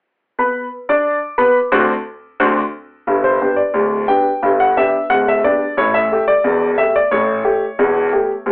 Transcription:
grand piano
0.38 B3 B4 B5
0.89 D4 D5 D6
1.38 B3 B4 B5
1.72 D2 C4 D4 F#4
2.40 D2 C4 D4 F#4
3.07 G1 G2
3.24 C5
3.41 B3 D4 G4
3.56 D5
3.74 D1 D2
4.08 B3 D4 G4 G5
4.43 G1 G2
4.60 F#5
4.77 B3 D4 G4 E5
5.10 D1 D2 F#5
5.28 E5
5.44 B3 D4 G4 D5
5.77 A1 A2 C#5
5.94 E5
6.12 A3 G4
6.28 D5
6.44 E1 E2
6.78 A3 G4 E5
6.96 D5
7.11 A1 A2 C#5
7.45 A3 G4
7.79 E1 E2
8.13 A3 G4
8.46 D1 D2

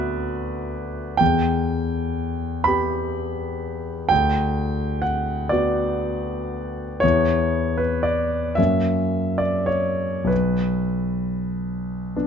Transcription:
grand piano
Already playing: D2 B3 F#4 B4 D5 E5 F#5
1.17 E2 G5
2.64 B3 G4 B5
4.09 D2 G5
5.02 F#5
5.49 B3 F#4 D5
7.00 E2 B3 E4 C#5
7.77 B4
8.03 D5
8.55 F#2 A#3 C#4 E5
9.38 D5
9.66 C#5
10.24 B1 B4
12.16 B3 D4

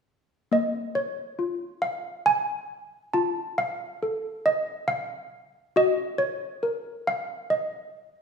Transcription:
handbells
0.52 A#3 D#5
0.95 C#5
1.39 F4
1.82 F5
2.26 G#5
3.14 F4 A5
3.58 F5
4.03 A4
4.46 D#5
4.88 F5
5.76 F#4 D#5
6.18 C#5
6.63 A#4
7.07 F5
7.50 D#5

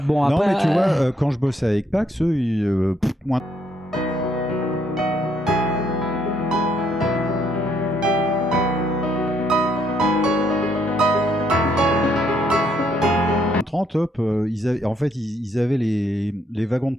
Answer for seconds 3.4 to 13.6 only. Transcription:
grand piano
Already playing: F#1 F#2 C#3 F#3 A#3 F#4 G#4 F#5 G#5
3.93 B1 B2 D#4 B4 D#5
4.09 D#3
4.22 F#3
4.35 B3
4.49 F#3
4.62 D#3
4.74 F#3
4.87 D#3
4.97 F#3 F#4 D#5 F#5
5.12 D#3
5.23 F#3
5.37 B3
5.47 B1 B2 G#4 E5 G#5
5.61 E3
5.75 G#3
5.88 B3
6.01 E4
6.13 B3
6.26 G#3
6.39 E3
6.51 G#3 B4 G#5 B5
6.66 B3
6.78 E4
6.91 B3
7.00 B1 B2 E4 B4 E5
7.15 E3
7.28 G3
7.40 B3
7.54 G3
7.66 E3
7.79 G3
7.92 E3
8.02 G3 G4 E5 G5
8.17 E3
8.29 G3
8.41 B3
8.51 B1 B2 B4 F#5 B5
8.65 D#3
8.78 F#3
8.90 B3
9.03 D#4
9.15 F#4
9.28 D#4
9.39 B3
9.50 D#4 D#5 B5 D#6
9.65 F#4
9.76 D#4
9.89 B3
10.00 G#1 G#2 B4 G#5 B5
10.15 D#3
10.24 G#3 C#5 C#6
10.39 B3
10.50 D#4
10.62 G#4
10.75 D#4
10.88 B3
10.99 D#4 D#5 B5 D#6
11.14 G#4
11.27 D#4
11.40 B3
11.50 E1 E2 E5 C#6 E6
11.65 C#3
11.77 E3 C#5 G#5 C#6
11.91 G#3
12.04 C#4
12.16 E4
12.28 G#4
12.40 E4
12.50 G#4 E5 C#6 E6
12.66 E4
12.79 C#4
12.91 G#3
13.02 F1 F2 G#4 F5 G#5
13.17 F3
13.28 G#3
13.42 B3
13.54 F#2

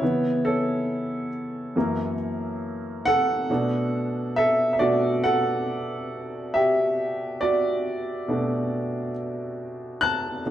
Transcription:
upright piano
Already playing: E4 C#5
0.02 C#3 E3 B3
0.45 C#4 A4
1.76 F#2 E3 A#3
3.05 A4 F#5
3.50 B2 A3 D4
4.36 A4 E5
4.73 E5
4.79 B2 A3 D4 F#4 D5
5.24 A4 F#5
6.54 G4 E5
7.41 F#4 D5
8.28 B2 A3 D4
10.01 A5 F#6
10.46 B2 A3 D4

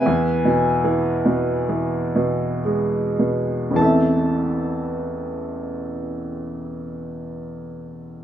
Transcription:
grand piano
Already playing: B4 E5 G#5
0.06 E2
0.45 B2
0.84 E3
1.26 B2
1.69 E3
2.15 B2
2.65 G#3
3.19 B2
3.71 A1 E2
3.76 E3 C4 A5
3.81 A4 E5

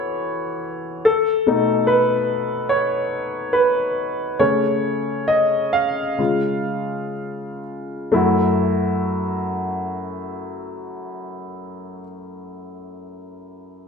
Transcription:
grand piano
Already playing: B4 C#5
1.05 A4
1.47 B2 A3 D#4
1.87 B4
2.69 C#5
3.53 B4
4.39 C#3 A3 C#4 C#5
5.28 D#5
5.73 F5
6.18 C#3 G#3 F4
8.12 F#2 A3 E4
8.16 F#4

